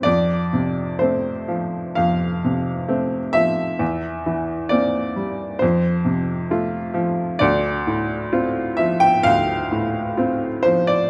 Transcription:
X:1
M:4/4
L:1/16
Q:1/4=66
K:F
V:1 name="Upright piano"
d4 c4 f6 e2- | e4 d4 c4 z4 | d6 e g f6 c d |]
V:2 name="Upright piano" clef=bass
F,,2 C,2 [A,C]2 F,2 F,,2 C,2 [A,C]2 F,2 | E,,2 E,2 [B,C]2 G,2 F,,2 C,2 [A,F]2 F,2 | D,,2 A,,2 [CF]2 F,2 D,,2 A,,2 [CF]2 F,2 |]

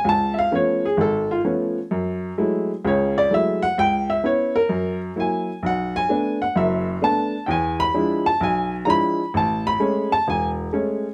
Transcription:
X:1
M:4/4
L:1/8
Q:"Swing" 1/4=129
K:A
V:1 name="Upright piano"
a [e^e] c G A ^E z2 | z4 c d e f | =g e c _B2 z ^g2 | f g2 f e z a2 |
[=g^g] b2 a g z [_b=b]2 | a b2 a g z3 |]
V:2 name="Upright piano"
C,,2 [^E,A,B,C] z G,,,2 [E,A,B,C] z | F,,2 [F,G,A,E] z [C,,C,]2 [F,G,A,E] z | C,,2 [B,CE] z F,,2 [F,^A,E] z | B,,,2 [A,B,D] z [F,,,F,,]2 [A,B,D] z |
E,,2 [=F,G,DE] z B,,,2 [F,G,DE] z | A,,,2 [G,A,C] z E,,,2 [G,A,C] z |]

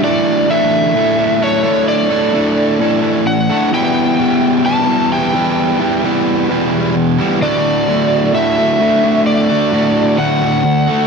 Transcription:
X:1
M:4/4
L:1/16
Q:1/4=65
K:D
V:1 name="Electric slide guitar"
d2 e4 c2 d6 f2 | g4 a2 g4 z6 | d4 e4 d4 f4 |]
V:2 name="Distorted electric guitar"
[A,,E,A,DEA]2 [A,DEA]2 [A,,E,A,DEA] [A,DEA] [A,DEA] [A,DEA]2 [A,DEA] [A,DEA]2 [A,,E,A,DEA] [A,DEA]2 [A,DEA] | [E,,B,,E,G,B,E]2 [E,G,B,E]2 [E,,B,,E,G,B,E] [E,G,B,E] [E,G,B,E] [E,G,B,E]2 [E,G,B,E] [E,G,B,E]2 [E,,B,,E,G,B,E] [E,G,B,E]2 [E,G,B,E] | [D,,A,,D,A,F]2 [A,,D,A,F]2 [D,,A,,D,A,F] [D,A,F] [A,,D,A,F] [D,A,F]2 [D,A,F] [A,,D,A,F]2 [D,,A,,D,A,F] [D,A,F]2 [D,A,F] |]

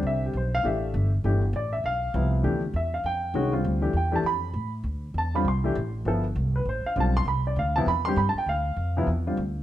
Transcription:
X:1
M:4/4
L:1/8
Q:"Swing" 1/4=199
K:Gmix
V:1 name="Grand piano"
e G c f e3 z | z2 d e f3 z | z2 e f g3 z | z2 g a b3 z |
z2 a b c'3 z | z3 B c f a c' | b d f a b c' (3b a g | f4 z4 |]
V:2 name="Grand piano"
[D,G,CD]2 z2 [E,A,DG]3 z | [E,A,DG] z4 z [C,F,B,E]2 | [E,A,DG] z4 z [_E,_A,^C^F] [D,G,=C=F]- | [D,G,CF] [E,A,DG] z [E,A,DG] z4 |
z3 [D,G,CF] z [E,A,DG] z2 | [F,B,EA] z4 z [D,G,CF] z | z3 [C,F,B,E] z [D,G,CG] z2 | z3 [C,F,B,E] z [D,G,CF] z2 |]
V:3 name="Upright bass" clef=bass
C,,2 B,,,2 A,,,2 G,,,2 | G,,,2 A,,,2 B,,,2 C,,2 | D,,2 E,,2 F,,2 C,,2 | D,,2 E,,2 F,,2 A,,2 |
D,,2 E,,2 C,,2 A,,,2 | G,,,2 C,,2 A,,, z B,,,2 | C,,2 D,,2 E,,2 G,, z | D,,2 F,,2 E,,2 D,,2 |]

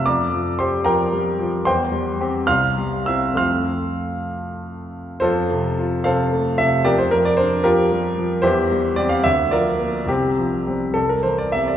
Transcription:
X:1
M:6/8
L:1/16
Q:3/8=73
K:F
V:1 name="Grand piano"
[dbd']4 [cc']2 [Bgb]6 | [cgc']6 [fc'f']4 [ee']2 | [fc'f']6 z6 | [FAc]6 [Acf]4 e2 |
[GBd] c B d c2 [FGB]6 | [EGc]4 d f e2 [FBd]4 | [CG]6 A B c d e d |]
V:2 name="Grand piano" clef=bass
F,,2 F,2 G2 F,2 G,2 F,2 | E,,2 G,2 [CG]2 C,,2 G,2 [CE]2 | [F,,A,CF]12 | F,,2 C,2 F2 C,2 A,2 C,2 |
F,,2 F,2 D2 F,2 G,2 F,2 | E,,2 G,2 [G,C]2 D,,2 F,2 B,2 | C,,2 F,2 [G,C]2 C,,2 E,2 [G,C]2 |]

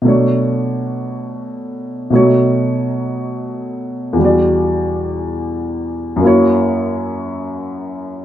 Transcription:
X:1
M:4/4
L:1/8
Q:"Swing" 1/4=58
K:Bm
V:1 name="Grand piano"
[B,,F,A,Dc]4 [B,,F,A,^Dc]4 | [E,,E,G,Fd]4 [F,,F,^A,Ec]4 |]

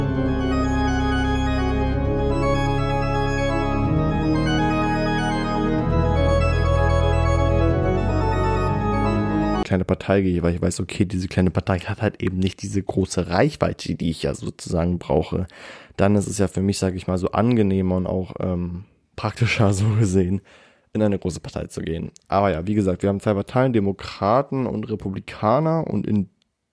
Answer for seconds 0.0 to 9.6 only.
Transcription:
X:1
M:4/4
L:1/16
Q:1/4=125
K:C#m
V:1 name="Pipe organ"
^B,,, ^B,, G, F d g G f G f G g d F G, B,, | C,, G,, G, E c g G e G e G g c E G, G,, | D,, D, G, D ^B f G d G d G f B D G, D, | E,, E, G, C c e G c G c G e c C G, E, |
F,, F, A, D A d A d G,, G, C E G,, D, D F |]
V:2 name="Pipe organ" clef=bass
^B,,,,16 | C,,,16 | D,,,16 | E,,,16 |
F,,,8 G,,,4 G,,,4 |]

